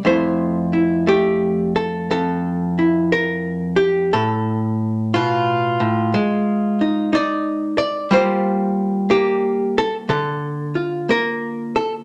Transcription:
0, 0, Header, 1, 2, 480
1, 0, Start_track
1, 0, Key_signature, -1, "major"
1, 0, Tempo, 1016949
1, 20, Time_signature, 4, 2, 24, 8
1, 2900, Tempo, 990099
1, 5760, End_track
2, 0, Start_track
2, 0, Title_t, "Hollow-body jazz guitar"
2, 0, Program_c, 0, 26
2, 22, Note_on_c, 0, 41, 58
2, 27, Note_on_c, 0, 57, 37
2, 29, Note_on_c, 0, 64, 44
2, 32, Note_on_c, 0, 72, 67
2, 340, Note_off_c, 0, 64, 0
2, 345, Note_on_c, 0, 64, 39
2, 500, Note_off_c, 0, 57, 0
2, 506, Note_on_c, 0, 57, 48
2, 512, Note_on_c, 0, 67, 73
2, 828, Note_off_c, 0, 67, 0
2, 829, Note_on_c, 0, 69, 72
2, 989, Note_off_c, 0, 41, 0
2, 991, Note_off_c, 0, 69, 0
2, 994, Note_on_c, 0, 41, 53
2, 997, Note_off_c, 0, 72, 0
2, 997, Note_on_c, 0, 69, 73
2, 1308, Note_off_c, 0, 64, 0
2, 1315, Note_on_c, 0, 64, 37
2, 1469, Note_off_c, 0, 57, 0
2, 1472, Note_off_c, 0, 69, 0
2, 1474, Note_on_c, 0, 70, 74
2, 1774, Note_off_c, 0, 70, 0
2, 1776, Note_on_c, 0, 67, 76
2, 1934, Note_off_c, 0, 64, 0
2, 1945, Note_off_c, 0, 67, 0
2, 1950, Note_off_c, 0, 41, 0
2, 1950, Note_on_c, 0, 69, 71
2, 1952, Note_on_c, 0, 45, 63
2, 2424, Note_off_c, 0, 69, 0
2, 2426, Note_on_c, 0, 65, 76
2, 2433, Note_on_c, 0, 47, 58
2, 2733, Note_off_c, 0, 45, 0
2, 2738, Note_on_c, 0, 45, 54
2, 2742, Note_off_c, 0, 47, 0
2, 2898, Note_on_c, 0, 56, 74
2, 2901, Note_off_c, 0, 45, 0
2, 3224, Note_on_c, 0, 63, 41
2, 3372, Note_off_c, 0, 63, 0
2, 3378, Note_on_c, 0, 63, 61
2, 3379, Note_off_c, 0, 65, 0
2, 3388, Note_on_c, 0, 74, 96
2, 3688, Note_off_c, 0, 74, 0
2, 3694, Note_on_c, 0, 74, 90
2, 3832, Note_off_c, 0, 56, 0
2, 3833, Note_off_c, 0, 63, 0
2, 3852, Note_on_c, 0, 55, 76
2, 3855, Note_off_c, 0, 74, 0
2, 3857, Note_on_c, 0, 58, 51
2, 3860, Note_on_c, 0, 65, 50
2, 3863, Note_on_c, 0, 67, 49
2, 3865, Note_on_c, 0, 72, 72
2, 4327, Note_off_c, 0, 58, 0
2, 4332, Note_on_c, 0, 58, 54
2, 4335, Note_off_c, 0, 67, 0
2, 4336, Note_on_c, 0, 67, 80
2, 4651, Note_off_c, 0, 67, 0
2, 4663, Note_on_c, 0, 69, 91
2, 4740, Note_off_c, 0, 69, 0
2, 4813, Note_on_c, 0, 50, 61
2, 4816, Note_on_c, 0, 69, 79
2, 4819, Note_off_c, 0, 72, 0
2, 5129, Note_off_c, 0, 65, 0
2, 5134, Note_on_c, 0, 65, 37
2, 5293, Note_off_c, 0, 58, 0
2, 5298, Note_off_c, 0, 69, 0
2, 5299, Note_on_c, 0, 58, 56
2, 5305, Note_on_c, 0, 70, 86
2, 5620, Note_off_c, 0, 70, 0
2, 5622, Note_on_c, 0, 69, 81
2, 5699, Note_off_c, 0, 69, 0
2, 5760, Note_off_c, 0, 50, 0
2, 5760, Note_off_c, 0, 55, 0
2, 5760, Note_off_c, 0, 58, 0
2, 5760, Note_off_c, 0, 65, 0
2, 5760, End_track
0, 0, End_of_file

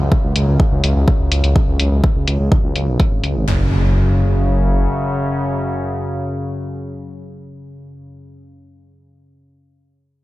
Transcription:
0, 0, Header, 1, 5, 480
1, 0, Start_track
1, 0, Tempo, 480000
1, 1556, Time_signature, 4, 2, 24, 8
1, 10237, End_track
2, 0, Start_track
2, 0, Title_t, "Synth drone"
2, 0, Program_c, 0, 95
2, 0, Note_on_c, 0, 42, 79
2, 0, Note_on_c, 0, 49, 81
2, 3465, Note_off_c, 0, 42, 0
2, 3465, Note_off_c, 0, 49, 0
2, 3477, Note_on_c, 0, 42, 70
2, 3477, Note_on_c, 0, 49, 75
2, 8068, Note_off_c, 0, 42, 0
2, 8068, Note_off_c, 0, 49, 0
2, 10237, End_track
3, 0, Start_track
3, 0, Title_t, "Detuned saw bass"
3, 0, Program_c, 1, 39
3, 240, Note_on_c, 1, 37, 84
3, 339, Note_off_c, 1, 37, 0
3, 357, Note_on_c, 1, 37, 98
3, 460, Note_off_c, 1, 37, 0
3, 479, Note_on_c, 1, 37, 87
3, 578, Note_off_c, 1, 37, 0
3, 718, Note_on_c, 1, 37, 84
3, 818, Note_off_c, 1, 37, 0
3, 836, Note_on_c, 1, 37, 98
3, 940, Note_off_c, 1, 37, 0
3, 959, Note_on_c, 1, 37, 92
3, 1058, Note_off_c, 1, 37, 0
3, 1199, Note_on_c, 1, 37, 81
3, 1298, Note_off_c, 1, 37, 0
3, 1317, Note_on_c, 1, 37, 90
3, 1420, Note_off_c, 1, 37, 0
3, 1439, Note_on_c, 1, 37, 89
3, 1538, Note_off_c, 1, 37, 0
3, 1679, Note_on_c, 1, 37, 87
3, 1778, Note_off_c, 1, 37, 0
3, 1797, Note_on_c, 1, 37, 86
3, 1900, Note_off_c, 1, 37, 0
3, 1918, Note_on_c, 1, 37, 80
3, 2018, Note_off_c, 1, 37, 0
3, 2159, Note_on_c, 1, 37, 77
3, 2258, Note_off_c, 1, 37, 0
3, 2277, Note_on_c, 1, 37, 99
3, 2380, Note_off_c, 1, 37, 0
3, 2399, Note_on_c, 1, 37, 92
3, 2498, Note_off_c, 1, 37, 0
3, 2639, Note_on_c, 1, 37, 84
3, 2738, Note_off_c, 1, 37, 0
3, 2757, Note_on_c, 1, 37, 96
3, 2878, Note_on_c, 1, 35, 92
3, 2893, Note_off_c, 1, 37, 0
3, 2978, Note_off_c, 1, 35, 0
3, 3118, Note_on_c, 1, 32, 83
3, 3218, Note_off_c, 1, 32, 0
3, 3236, Note_on_c, 1, 37, 95
3, 3357, Note_on_c, 1, 32, 90
3, 3372, Note_off_c, 1, 37, 0
3, 3458, Note_off_c, 1, 32, 0
3, 3475, Note_on_c, 1, 30, 89
3, 4876, Note_off_c, 1, 30, 0
3, 10237, End_track
4, 0, Start_track
4, 0, Title_t, "Impact"
4, 0, Program_c, 2, 103
4, 3476, Note_on_c, 2, 60, 60
4, 8107, Note_off_c, 2, 60, 0
4, 10237, End_track
5, 0, Start_track
5, 0, Title_t, "Drums"
5, 117, Note_on_c, 9, 36, 106
5, 217, Note_off_c, 9, 36, 0
5, 357, Note_on_c, 9, 42, 95
5, 457, Note_off_c, 9, 42, 0
5, 597, Note_on_c, 9, 36, 109
5, 697, Note_off_c, 9, 36, 0
5, 837, Note_on_c, 9, 42, 90
5, 937, Note_off_c, 9, 42, 0
5, 1077, Note_on_c, 9, 36, 102
5, 1177, Note_off_c, 9, 36, 0
5, 1316, Note_on_c, 9, 42, 89
5, 1416, Note_off_c, 9, 42, 0
5, 1438, Note_on_c, 9, 42, 48
5, 1538, Note_off_c, 9, 42, 0
5, 1557, Note_on_c, 9, 36, 107
5, 1657, Note_off_c, 9, 36, 0
5, 1795, Note_on_c, 9, 42, 96
5, 1895, Note_off_c, 9, 42, 0
5, 2037, Note_on_c, 9, 36, 104
5, 2137, Note_off_c, 9, 36, 0
5, 2276, Note_on_c, 9, 42, 101
5, 2376, Note_off_c, 9, 42, 0
5, 2517, Note_on_c, 9, 36, 109
5, 2617, Note_off_c, 9, 36, 0
5, 2756, Note_on_c, 9, 42, 91
5, 2856, Note_off_c, 9, 42, 0
5, 2996, Note_on_c, 9, 42, 49
5, 2997, Note_on_c, 9, 36, 100
5, 3096, Note_off_c, 9, 42, 0
5, 3097, Note_off_c, 9, 36, 0
5, 3236, Note_on_c, 9, 42, 95
5, 3336, Note_off_c, 9, 42, 0
5, 10237, End_track
0, 0, End_of_file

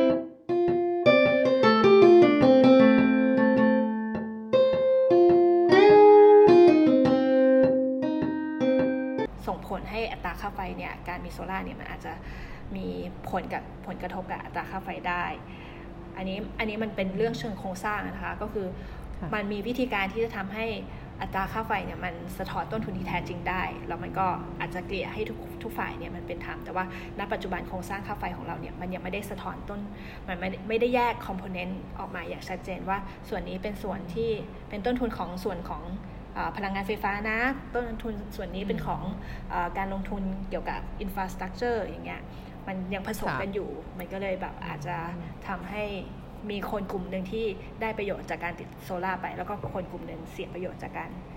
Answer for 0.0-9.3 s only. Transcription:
0, 0, Header, 1, 2, 480
1, 0, Start_track
1, 0, Tempo, 579710
1, 73, Time_signature, 4, 2, 24, 8
1, 7664, End_track
2, 0, Start_track
2, 0, Title_t, "Steel-string acoustic guitar"
2, 0, Program_c, 0, 25
2, 81, Note_on_c, 0, 41, 59
2, 406, Note_on_c, 0, 65, 42
2, 523, Note_off_c, 0, 41, 0
2, 561, Note_on_c, 0, 41, 68
2, 873, Note_off_c, 0, 65, 0
2, 876, Note_on_c, 0, 74, 79
2, 883, Note_on_c, 0, 60, 46
2, 1003, Note_off_c, 0, 41, 0
2, 1038, Note_on_c, 0, 41, 64
2, 1043, Note_off_c, 0, 60, 0
2, 1046, Note_on_c, 0, 60, 40
2, 1193, Note_off_c, 0, 74, 0
2, 1202, Note_on_c, 0, 72, 72
2, 1346, Note_off_c, 0, 60, 0
2, 1350, Note_on_c, 0, 69, 79
2, 1356, Note_on_c, 0, 57, 45
2, 1357, Note_off_c, 0, 72, 0
2, 1482, Note_off_c, 0, 41, 0
2, 1510, Note_off_c, 0, 69, 0
2, 1516, Note_on_c, 0, 41, 66
2, 1521, Note_on_c, 0, 67, 82
2, 1671, Note_on_c, 0, 65, 82
2, 1676, Note_off_c, 0, 67, 0
2, 1831, Note_off_c, 0, 65, 0
2, 1838, Note_on_c, 0, 62, 75
2, 1960, Note_off_c, 0, 41, 0
2, 1993, Note_on_c, 0, 41, 68
2, 1994, Note_off_c, 0, 62, 0
2, 2005, Note_on_c, 0, 60, 80
2, 2158, Note_off_c, 0, 60, 0
2, 2183, Note_on_c, 0, 60, 94
2, 2311, Note_off_c, 0, 57, 0
2, 2314, Note_on_c, 0, 57, 47
2, 2439, Note_off_c, 0, 41, 0
2, 2468, Note_on_c, 0, 41, 74
2, 2789, Note_off_c, 0, 57, 0
2, 2793, Note_on_c, 0, 57, 46
2, 2916, Note_off_c, 0, 41, 0
2, 2951, Note_on_c, 0, 41, 62
2, 2956, Note_off_c, 0, 57, 0
2, 2959, Note_on_c, 0, 57, 43
2, 3127, Note_off_c, 0, 60, 0
2, 3398, Note_off_c, 0, 41, 0
2, 3433, Note_on_c, 0, 41, 64
2, 3751, Note_on_c, 0, 72, 51
2, 3879, Note_off_c, 0, 41, 0
2, 3916, Note_on_c, 0, 41, 67
2, 4223, Note_off_c, 0, 72, 0
2, 4226, Note_on_c, 0, 65, 46
2, 4361, Note_off_c, 0, 41, 0
2, 4383, Note_on_c, 0, 41, 72
2, 4711, Note_on_c, 0, 63, 48
2, 4731, Note_off_c, 0, 65, 0
2, 4734, Note_on_c, 0, 68, 104
2, 4736, Note_off_c, 0, 57, 0
2, 4835, Note_off_c, 0, 41, 0
2, 4878, Note_on_c, 0, 41, 63
2, 4880, Note_off_c, 0, 63, 0
2, 4883, Note_on_c, 0, 63, 42
2, 5322, Note_off_c, 0, 41, 0
2, 5357, Note_on_c, 0, 41, 74
2, 5364, Note_off_c, 0, 68, 0
2, 5367, Note_on_c, 0, 65, 85
2, 5518, Note_off_c, 0, 63, 0
2, 5520, Note_off_c, 0, 65, 0
2, 5527, Note_on_c, 0, 63, 84
2, 5680, Note_off_c, 0, 63, 0
2, 5683, Note_on_c, 0, 60, 47
2, 5802, Note_off_c, 0, 41, 0
2, 5837, Note_off_c, 0, 60, 0
2, 5837, Note_on_c, 0, 60, 88
2, 5842, Note_on_c, 0, 41, 67
2, 6285, Note_off_c, 0, 41, 0
2, 6316, Note_off_c, 0, 60, 0
2, 6320, Note_on_c, 0, 41, 70
2, 6643, Note_on_c, 0, 63, 46
2, 6765, Note_off_c, 0, 41, 0
2, 6804, Note_on_c, 0, 41, 64
2, 7125, Note_on_c, 0, 60, 46
2, 7247, Note_off_c, 0, 41, 0
2, 7279, Note_on_c, 0, 41, 65
2, 7604, Note_on_c, 0, 69, 49
2, 7664, Note_off_c, 0, 41, 0
2, 7664, Note_off_c, 0, 60, 0
2, 7664, Note_off_c, 0, 63, 0
2, 7664, Note_off_c, 0, 69, 0
2, 7664, End_track
0, 0, End_of_file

